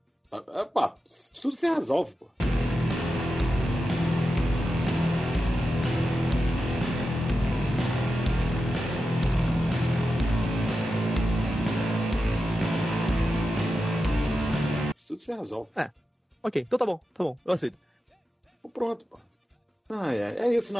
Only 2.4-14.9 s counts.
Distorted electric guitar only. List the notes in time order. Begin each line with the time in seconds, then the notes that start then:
2.40 E2 B2
2.45 E3
2.65 E3
2.70 B2
2.89 E2 B2
2.94 E3
3.14 E3
3.18 B2
3.38 E2 B2
3.43 E3
3.63 E3
3.68 B2
3.87 E2 B2
3.92 E3
4.36 E2 B2
4.40 E3
4.59 E3
4.63 B2
4.84 E2 B2
4.89 E3
5.09 E3
5.14 B2
5.34 E2 B2
5.38 E3
5.58 E3
5.63 B2
5.83 E2 B2 E3
6.31 E2 B2
6.36 E3
6.54 E3
6.59 B2
6.78 E2 B2
6.83 E3
7.03 E3
7.08 B2
7.27 E2 B2
7.32 E3
7.51 E3
7.57 B2
7.76 E2 B2
7.81 E3
8.25 E2 B2
8.29 E3
8.49 E3
8.54 B2
8.73 E2 B2
8.77 E3
8.97 E3
9.01 B2
9.21 E2 B2
9.26 E3
9.46 E3
9.51 B2
9.69 E2 B2
9.73 E3
10.17 A2 E3
10.23 A3
10.42 A3
10.47 E3
10.66 A2 E3
10.71 A3
10.89 A3
10.94 E3
11.14 A2 E3
11.19 A3
11.39 A3
11.43 E3
11.63 A2 E3
11.68 A3
12.11 A2 E3
12.15 A3
12.36 A3
12.40 E3
12.59 A2 E3
12.64 A3
12.83 A3
12.88 E3
13.07 A2 E3
13.11 A3
13.30 A3
13.35 E3
13.55 A2 E3
13.60 A3
14.01 D3 A3
14.06 D4
14.25 D4
14.30 A3
14.50 D3 A3
14.55 D4
14.74 D4
14.79 A3